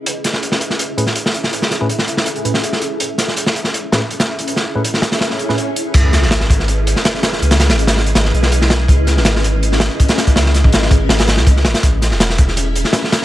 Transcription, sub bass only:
\new Staff \with { instrumentName = "Sub bass" } { \clef bass \time 4/4 \key cis \minor \tempo 4 = 163 r1 | r1 | r1 | r1 |
cis,8. gis,,2 r4 r16 | cis,8. gis,,4~ gis,,16 gis,,8 b,,4. | cis,8. gis,,2 r4 r16 | cis,8. gis,,4~ gis,,16 gis,,8. cis,8. gis,,16 r16 |
a,,8. e,,2 r4 r16 | }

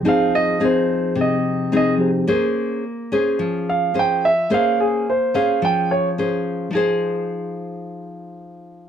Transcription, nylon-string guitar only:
\new Staff \with { instrumentName = "Nylon-string guitar" } { \time 4/4 \key f \minor \tempo 4 = 108 << { <c' ees' aes'>4 <c' ees' aes'>4. r8 <c' ees' aes'>8 r8 | <des' aes' c''>4 r8 <des' aes' c''>4. <des' aes' c''>8 r8 | <des' aes' c''>4 r8 <des' aes' c''>4. <des' aes' c''>4 | <f ees' aes' c''>1 | } \\ { f2 c2 | bes2 f2 | bes2 f2 | r1 | } >> }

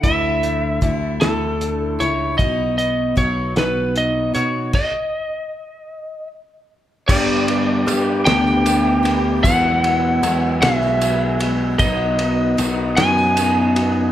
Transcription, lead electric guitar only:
\new Staff \with { instrumentName = "Lead electric guitar" } { \time 6/8 \key b \mixolydian \tempo 4. = 51 e''4. a'4 cis''8 | dis''8 dis''8 cis''8 b'8 dis''8 cis''8 | dis''2 r4 | d''4. g''4. |
fis''4. e''4 r8 | dis''4. gis''4. | }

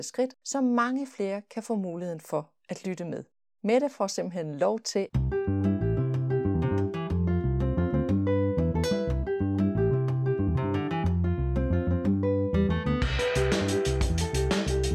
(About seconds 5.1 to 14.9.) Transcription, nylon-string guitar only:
\new Staff \with { instrumentName = "Nylon-string guitar" } { \time 12/8 \key c \major \tempo 4. = 122 << { r8 g'4 e'8 g'8 e'4 g'2~ g'8 | r8 f'4 c'8 f'8 c'8 r8 b'4 e'8 a'16 b'16 e'8~ | e'8 g'4 e'8 g'8 e'4 g'2~ g'8 | r8 f'4 c'8 f'8 c'8 r8 b'2~ b'8 |
r8 b'8 g'8 e'8 g'4. a'8 g'8 e'8 g'4 | } \\ { c4 r8 g4 r8 c4 r8 c8 r8 e8 | f4 r8 a4 r8 g4 r8 d'4 r8 | c4 r8 g4 r8 c4 r8 c8 d8 e8 | r4. a4 r8 g4 r8 g8 a8 b8 |
c4 r8 g4 r8 c4 r8 g4 r8 | } >> }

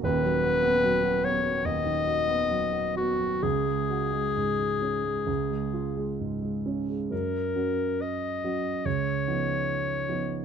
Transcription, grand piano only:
\new Staff \with { instrumentName = "Grand piano" } { \clef bass \time 4/4 \key fis \major \tempo 4 = 68 <dis,, dis,>16 fis16 fis'16 b16 fis16 fis'16 b16 fis16 dis,16 dis16 fis'16 b16 fis16 fis'16 b16 fis16 | cis,16 gis16 fis'16 gis16 gis,16 gis16 cis'16 gis16 cis,16 gis16 eis'16 gis16 gis,16 gis16 cis'16 gis16 | fis,8 <fis cis' fis'>4 <fis cis' fis'>8 cis,8 <eis b dis'>4 <eis b dis'>8 | }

